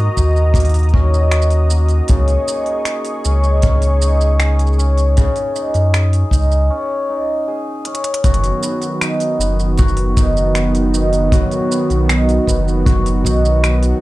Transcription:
Already playing: hammered dulcimer D#3 A#3 C#4 D#4 F#4, analog synth pad F#4 D#5 A#5 D#6
0.17 sub bass D#2, hammered dulcimer D#4, kick, shaker
0.36 shaker
0.54 hammered dulcimer A#3, kick, open hi-hat, shaker
0.60 open hi-hat
0.65 open hi-hat
0.69 open hi-hat
0.74 open hi-hat, shaker
0.83 open hi-hat
0.89 open hi-hat
0.94 hammered dulcimer C#4, kick
1.13 hammered dulcimer D#4, shaker
1.31 hammered dulcimer F#4, finger snap, open hi-hat
1.42 shaker
1.51 open hi-hat, shaker
1.70 hammered dulcimer A#3, shaker
1.89 open hi-hat, shaker
2.08 sub bass C#2, hammered dulcimer C#3 G#4, analog synth pad G#4 C#6, kick, open hi-hat, shaker
2.28 open hi-hat, shaker
2.48 hammered dulcimer D#4, shaker
2.66 open hi-hat
2.85 hammered dulcimer G#4, finger snap, open hi-hat, shaker
3.05 open hi-hat, shaker
3.24 sub bass C#2, hammered dulcimer C#4, shaker
3.44 hammered dulcimer D#4, shaker
3.62 hammered dulcimer C#4, kick, open hi-hat, shaker
3.82 open hi-hat, shaker
4.01 hammered dulcimer D#4, shaker
4.21 shaker
4.40 hammered dulcimer G#4, finger snap, open hi-hat, shaker
4.59 open hi-hat, shaker
4.67 shaker
4.73 shaker
4.78 hammered dulcimer C#4, shaker
4.98 open hi-hat, shaker
5.17 hammered dulcimer C#3 G#4, kick, open hi-hat, shaker
5.36 open hi-hat, shaker
5.55 hammered dulcimer D#4, shaker
5.74 sub bass F#2, open hi-hat, shaker
5.93 hammered dulcimer G#4, finger snap, open hi-hat, shaker
6.13 open hi-hat, shaker
6.31 sub bass C#2, hammered dulcimer D#4, kick, shaker
6.52 shaker
6.70 hammered dulcimer C#4
7.10 hammered dulcimer D#4
7.48 hammered dulcimer G#4
7.85 hammered dulcimer C#4, closed hi-hat
7.95 closed hi-hat
8.04 closed hi-hat
8.14 closed hi-hat
8.23 sub bass F#1, hammered dulcimer F#2 F#4, analog synth pad D#3 F#3 B3 F#4, kick, closed hi-hat, open hi-hat, shaker
8.34 closed hi-hat
8.44 open hi-hat, shaker
8.63 hammered dulcimer B3, shaker
8.82 open hi-hat, shaker
9.01 hammered dulcimer D#4, finger snap, open hi-hat, shaker
9.20 open hi-hat, shaker
9.39 sub bass F#1, hammered dulcimer B3, shaker
9.60 shaker
9.78 hammered dulcimer F#4, kick, open hi-hat, shaker
9.88 shaker
9.97 open hi-hat
10.16 hammered dulcimer D#4, kick, shaker
10.37 shaker
10.55 hammered dulcimer B3, finger snap, open hi-hat, shaker
10.75 open hi-hat, shaker
10.94 hammered dulcimer D#4, shaker
11.13 open hi-hat, shaker
11.32 hammered dulcimer F#2 F#4, kick, open hi-hat, shaker
11.52 open hi-hat, shaker
11.71 hammered dulcimer B3, shaker
11.90 sub bass B1, open hi-hat, shaker
12.09 hammered dulcimer D#4, finger snap, open hi-hat, shaker
12.29 open hi-hat, shaker
12.47 sub bass F#1, hammered dulcimer B3, kick, shaker
12.68 shaker
12.86 hammered dulcimer F#4, kick, open hi-hat, shaker
13.06 open hi-hat, shaker
13.24 sub bass B1, hammered dulcimer D#4, kick, shaker
13.45 shaker
13.62 hammered dulcimer B3, finger snap, open hi-hat, shaker
13.83 open hi-hat, shaker

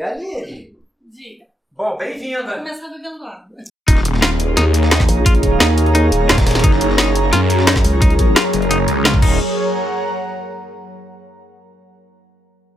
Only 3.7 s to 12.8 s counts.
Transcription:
3.88 detuned saw bass D#1, clean electric guitar D#4, ambient pad D#4 A#4 F5, analog synth pad G#4, kick, closed hi-hat
3.97 snare
4.05 detuned saw bass D#1, closed hi-hat
4.14 snare
4.22 clean electric guitar F4, analog synth pad C#5, snare, closed hi-hat
4.33 analog synth pad A#5
4.40 closed hi-hat
4.57 detuned saw bass D#2, clean electric guitar D#4, snare, closed hi-hat
4.74 closed hi-hat
4.83 snare
4.91 clean electric guitar D#4, snare, closed hi-hat, open hi-hat
5.00 kick, snare
5.09 wobble bass A#1, closed hi-hat, open hi-hat
5.26 clean electric guitar F4, kick, closed hi-hat
5.35 closed hi-hat
5.43 kick, closed hi-hat
5.60 wobble bass D#2, clean electric guitar D#4, snare, closed hi-hat
5.78 closed hi-hat
5.86 closed hi-hat
5.95 clean electric guitar D#4, closed hi-hat
6.12 wobble bass D#1, closed hi-hat
6.29 detuned saw bass D#1, clean electric guitar F4, snare, closed hi-hat
6.38 kick, snare, closed hi-hat
6.47 snare, closed hi-hat, open hi-hat
6.51 snare, closed hi-hat
6.55 snare, closed hi-hat
6.59 snare, closed hi-hat
6.64 detuned saw bass F#1, ambient pad F#3 G#4, clean electric guitar D#4, kick, closed hi-hat
6.72 snare
6.81 detuned saw bass F#1, closed hi-hat
6.90 snare
6.98 clean electric guitar D#4, snare, closed hi-hat
7.15 closed hi-hat
7.33 detuned saw bass F#2, clean electric guitar F4, snare, closed hi-hat
7.50 closed hi-hat
7.59 snare
7.67 clean electric guitar D#4, snare, closed hi-hat, open hi-hat
7.76 kick, snare
7.84 wobble bass C#2, closed hi-hat, open hi-hat
8.02 clean electric guitar D#4, kick, closed hi-hat
8.10 closed hi-hat
8.19 kick, closed hi-hat
8.36 clean electric guitar F4, snare, closed hi-hat
8.53 detuned saw bass F#1, closed hi-hat
8.62 closed hi-hat
8.71 clean electric guitar D#4, closed hi-hat
8.88 detuned saw bass C#2, closed hi-hat
9.05 clean electric guitar F4, snare, closed hi-hat
9.14 kick
9.22 detuned saw bass D#1, clean electric guitar D#4, analog synth pad G#4, kick, crash
9.28 analog synth pad C#5
9.50 analog synth pad F#5
9.55 analog synth pad A#5

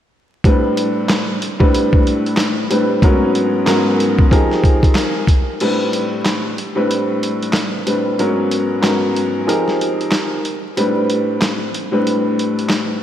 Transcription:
0.44 upright piano A2 G3 C4 D4 B4, kick, closed hi-hat
0.77 closed hi-hat
1.09 snare, clap, closed hi-hat
1.42 closed hi-hat
1.59 upright piano A2 G3 C4 D4 B4, kick
1.75 closed hi-hat
1.93 kick
2.07 closed hi-hat
2.26 closed hi-hat
2.37 snare, clap, closed hi-hat
2.70 upright piano A2 G3 C4 D4 B4, closed hi-hat
3.02 upright piano G#2 F#3 B3 C#4 A#4, kick, closed hi-hat
3.35 closed hi-hat
3.66 upright piano G#2 F#3 B3 C#4 A#4, snare, clap, closed hi-hat
4.00 closed hi-hat
4.18 kick
4.31 upright piano F3 C4 D#4 G4 G#4 A#4, kick, closed hi-hat
4.51 snare
4.64 kick, closed hi-hat
4.83 kick, closed hi-hat
4.95 snare, clap, closed hi-hat
5.27 kick, closed hi-hat
5.60 upright piano A2 G3 C4 D4 B4, closed hi-hat, crash
5.93 closed hi-hat
6.25 snare, clap, closed hi-hat
6.58 closed hi-hat
6.75 upright piano A2 G3 C4 D4 B4
6.91 closed hi-hat
7.23 closed hi-hat
7.43 closed hi-hat
7.53 snare, clap, closed hi-hat
7.86 upright piano A2 G3 C4 D4 B4, closed hi-hat
8.19 upright piano G#2 F#3 B3 C#4 A#4, closed hi-hat
8.52 closed hi-hat
8.81 upright piano G#2 F#3 B3 C#4 A#4, snare, clap, closed hi-hat
9.16 closed hi-hat
9.47 upright piano F3 C4 D#4 G4 G#4 A#4, closed hi-hat
9.68 snare
9.81 closed hi-hat
10.01 closed hi-hat
10.12 snare, clap, closed hi-hat
10.45 closed hi-hat
10.77 upright piano A2 G3 C4 D4 B4, closed hi-hat
11.10 closed hi-hat
11.42 snare, clap, closed hi-hat
11.74 closed hi-hat
11.91 upright piano A2 G3 C4 D4 B4
12.07 closed hi-hat
12.39 closed hi-hat
12.59 closed hi-hat
12.70 snare, clap, closed hi-hat

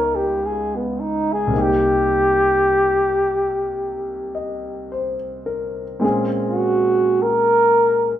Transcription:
Already playing: grand piano C#2 C#3 B3 D#4 F4, flugelhorn A#4
0.15 flugelhorn G4
0.46 flugelhorn G#4
0.76 flugelhorn B3
1.00 flugelhorn D#4
1.33 flugelhorn G#4
1.47 grand piano C2 C3
1.53 grand piano A#3 D#4
1.58 grand piano G4, flugelhorn G4
4.35 grand piano D#5
4.92 grand piano C5
5.46 grand piano A#4
6.00 grand piano A#2 G#3 C4 C#4
6.04 grand piano G#4
6.48 flugelhorn F#4
7.22 flugelhorn A#4

